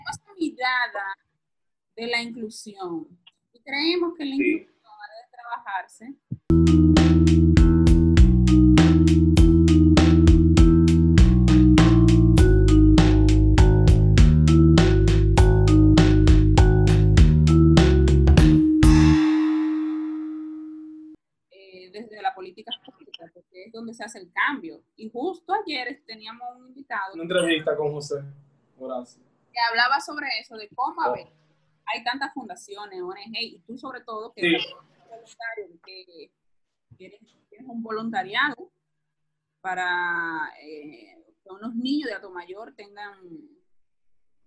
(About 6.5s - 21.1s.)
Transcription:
Already playing: fingered electric bass E2
6.67 marimba D#4, closed hi-hat
6.97 fingered electric bass E2, marimba E4, snare, closed hi-hat
7.27 closed hi-hat
7.57 fingered electric bass E2, marimba E4, kick, closed hi-hat, shaker
7.87 kick, closed hi-hat, shaker
8.17 fingered electric bass B1, kick, closed hi-hat
8.47 marimba D#4, closed hi-hat
8.77 fingered electric bass E2, marimba E4, snare, closed hi-hat, shaker
9.07 closed hi-hat, shaker
9.37 fingered electric bass E2, marimba E4, kick, closed hi-hat, shaker
9.68 marimba D#4, closed hi-hat
9.97 fingered electric bass E2, marimba E4, snare, closed hi-hat
10.27 kick, closed hi-hat
10.57 fingered electric bass E2, marimba E4, kick, closed hi-hat, shaker
10.88 closed hi-hat, shaker
11.18 fingered electric bass B1, kick, snare, closed hi-hat
11.48 marimba D#4, snare, closed hi-hat
11.78 fingered electric bass A#1, marimba E4, snare, closed hi-hat, shaker
12.08 closed hi-hat, shaker
12.37 fingered electric bass G#1, marimba F#4, kick, closed hi-hat, shaker
12.68 marimba D#4, closed hi-hat
12.97 fingered electric bass G#1, marimba F#4, snare, closed hi-hat
13.29 closed hi-hat
13.58 fingered electric bass G#1, marimba F#4, kick, closed hi-hat, shaker
13.88 kick, closed hi-hat, shaker
14.18 fingered electric bass D#2, kick, snare, closed hi-hat
14.48 marimba E4, closed hi-hat
14.77 fingered electric bass G#1, marimba F#4, snare, closed hi-hat, shaker
15.08 snare, closed hi-hat, shaker
15.37 fingered electric bass G#1, marimba F#4, kick, closed hi-hat, shaker
15.68 marimba D#4, closed hi-hat, shaker
15.97 fingered electric bass G#1, marimba F#4, snare, closed hi-hat
16.27 kick, snare, closed hi-hat, shaker
16.58 fingered electric bass G#1, marimba F#4, kick, closed hi-hat
16.87 snare, closed hi-hat, shaker
17.17 fingered electric bass D#2, kick, snare, closed hi-hat, shaker
17.47 marimba E4, closed hi-hat, shaker
17.77 fingered electric bass C#2, marimba F#4, snare, closed hi-hat, shaker
18.08 closed hi-hat, high tom
18.27 floor tom
18.37 fingered electric bass D#2, marimba D#4, kick, snare, shaker
18.83 fingered electric bass D#2, marimba D#4, kick, crash, shaker

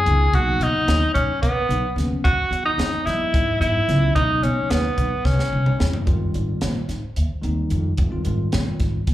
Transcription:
Already playing: tenor saxophone G#4
0.06 upright bass C#2, tine electric piano C#3 E3 G#3 B3 D#4, closed hi-hat
0.32 upright bass B1, tine electric piano C#3 F#3 A#3 B3 D#4, tenor saxophone F#4, kick, closed hi-hat
0.60 upright bass B2, tenor saxophone D#4, closed hi-hat
0.88 upright bass D#2, snare, closed hi-hat
1.14 upright bass B1, tenor saxophone C#4, kick, closed hi-hat
1.42 upright bass B2, tenor saxophone B3, kick, closed hi-hat
1.69 upright bass B1, closed hi-hat
1.96 upright bass D#2, tine electric piano C#3 F#3 A#3 B3 C#4, snare, closed hi-hat
2.10 muted upright bass stroke
2.24 upright bass E2, tenor saxophone F#4, kick, closed hi-hat
2.38 muted upright bass stroke
2.51 upright bass E2, closed hi-hat
2.65 tenor saxophone D#4
2.78 upright bass E2, snare, closed hi-hat
3.05 upright bass E2, tine electric piano E3 F#3 G#3 B3 D#5, tenor saxophone E4, snare, closed hi-hat
3.20 muted upright bass stroke
3.34 upright bass G#2, kick, closed hi-hat
3.60 upright bass G#2, tine electric piano E3 F#3 G#3 B3 D#4, tenor saxophone E4, closed hi-hat
3.75 muted upright bass stroke
3.88 upright bass C#2, tine electric piano E3 F#3 G#3 B3 C#4, snare, closed hi-hat
4.15 upright bass B1, tine electric piano C#3 F#3 G#3 B3 D#4, tenor saxophone D#4, kick, closed hi-hat
4.43 upright bass B2, tenor saxophone C#4, closed hi-hat
4.70 upright bass D#2, tenor saxophone B3, snare, closed hi-hat
4.97 upright bass B1, kick, closed hi-hat
5.25 upright bass C2, tenor saxophone C#4, kick, snare
5.39 snare
5.53 upright bass C2
5.66 mid tom
5.79 upright bass E2, tine electric piano C#3 G3 A#3 C4 E4, snare
5.93 muted upright bass stroke, floor tom
6.06 upright bass F2, tine electric piano D#3 G3 G#3 C4 F4, kick, closed hi-hat
6.21 muted upright bass stroke
6.34 upright bass G#2, tine electric piano D5, closed hi-hat
6.50 muted upright bass stroke
6.61 upright bass A#2, tine electric piano C5, snare, closed hi-hat
6.76 muted upright bass stroke
6.88 upright bass G#2, snare, closed hi-hat
7.03 muted upright bass stroke
7.16 upright bass D#2, closed hi-hat
7.31 muted upright bass stroke
7.42 upright bass D#2, tine electric piano D#3 G3 G#3 C4 D#4, closed hi-hat
7.70 upright bass F2, closed hi-hat
7.97 upright bass F2, kick, closed hi-hat
8.10 tine electric piano D#3 G3 G#3 C4 F4
8.14 muted upright bass stroke
8.24 upright bass G#2, tine electric piano D#3 G3 G#3 C4 F4, closed hi-hat
8.40 muted upright bass stroke
8.52 upright bass A#2, snare, closed hi-hat
8.67 muted upright bass stroke
8.80 upright bass G#2, kick, snare, closed hi-hat
8.96 muted upright bass stroke
9.07 upright bass D#2, kick, closed hi-hat

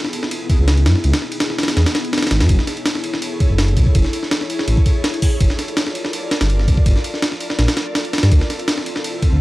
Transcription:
0.05 snare
0.13 ride
0.23 snare
0.31 ride
0.50 kick, ride
0.59 detuned saw bass C#2
0.68 snare, ride
0.77 ride
0.86 detuned saw bass F#2, snare, ride
0.95 snare
1.04 detuned saw bass C#2, ride
1.14 snare, ride
1.22 snare
1.32 ride
1.40 snare, ride
1.50 snare
1.59 snare, ride
1.63 snare, ride
1.68 snare, ride
1.77 detuned saw bass E2, snare, ride
1.86 snare, ride
1.95 snare, ride
2.05 ride
2.13 snare, ride
2.18 snare, ride
2.23 snare, ride
2.27 snare, ride
2.31 detuned saw bass G#1, snare, ride
2.41 detuned saw bass F#2, snare, ride
2.49 detuned saw bass F#1, kick, ride
2.59 snare
2.67 snare, ride
2.77 ride
2.86 snare, ride
2.95 snare
3.04 ride
3.14 snare
3.22 ride
3.40 kick, ride
3.50 detuned saw bass F#1
3.58 snare, ride
3.68 ride
3.77 detuned saw bass B1, kick, ride
3.86 kick
3.95 detuned saw bass F#1, kick, ride
4.05 snare
4.13 ride
4.23 snare
4.31 snare, ride
4.41 snare
4.50 ride
4.59 snare
4.68 detuned saw bass A1, ride
4.77 kick
4.86 kick, ride
5.04 snare, ride
5.14 ride
5.22 kick, open hi-hat
5.40 detuned saw bass G1, kick, ride
5.50 snare
5.59 snare, ride
5.68 ride
5.77 snare, ride
5.87 snare
5.95 ride
6.05 snare
6.13 ride
6.31 snare, ride
6.41 detuned saw bass G1, snare, ride
6.50 ride
6.59 snare
6.68 detuned saw bass C2, kick, ride
6.77 kick
6.86 detuned saw bass G1, kick, ride
6.96 snare
7.04 ride
7.14 snare
7.22 snare, ride
7.32 snare
7.40 ride
7.50 snare
7.58 detuned saw bass A#1, snare, ride
7.68 snare, ride
7.77 snare, ride
7.95 snare, ride
8.05 ride
8.13 snare, ride
8.18 snare, ride
8.23 detuned saw bass G2, snare, ride
8.32 detuned saw bass D2, kick, ride
8.41 snare
8.50 snare, ride
8.59 ride
8.68 snare, ride
8.78 snare
8.86 ride
8.96 snare
9.04 ride
9.22 kick, ride
9.32 detuned saw bass D2

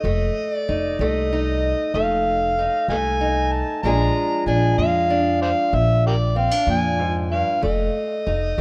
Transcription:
Already playing: harmonica D#5
0.04 upright bass F1, steel-string acoustic guitar F2 A3
0.54 harmonica D5
0.69 upright bass F1, steel-string acoustic guitar D#4
0.99 upright bass C2, steel-string acoustic guitar F2 A3, harmonica D#5
1.33 steel-string acoustic guitar D#4
1.94 upright bass F1, steel-string acoustic guitar F2 A3, harmonica F5
2.59 steel-string acoustic guitar D#4
2.88 upright bass C2, steel-string acoustic guitar F2 A3, harmonica D#5 F5 G#5
3.21 steel-string acoustic guitar D#4
3.52 harmonica A5
3.83 upright bass A#1, steel-string acoustic guitar A#2 F3 G#3 D4 G#4, harmonica A#5
4.46 upright bass A#1, steel-string acoustic guitar D4, harmonica G#5
4.78 upright bass F2, steel-string acoustic guitar A#2 G#3, harmonica F5
5.10 steel-string acoustic guitar D4
5.42 harmonica C5 D5 F5
5.73 upright bass A#1, steel-string acoustic guitar A#2, harmonica E5
6.07 harmonica G4 A#4 D5
6.36 steel-string acoustic guitar C4, harmonica F5
6.51 steel-string acoustic guitar D4
6.66 upright bass F2, steel-string acoustic guitar A#2, harmonica G#5
6.99 steel-string acoustic guitar G#2
7.32 steel-string acoustic guitar G2, harmonica F5
7.62 upright bass F1, steel-string acoustic guitar F2 A3, harmonica D#5
8.26 upright bass F1, steel-string acoustic guitar D#4

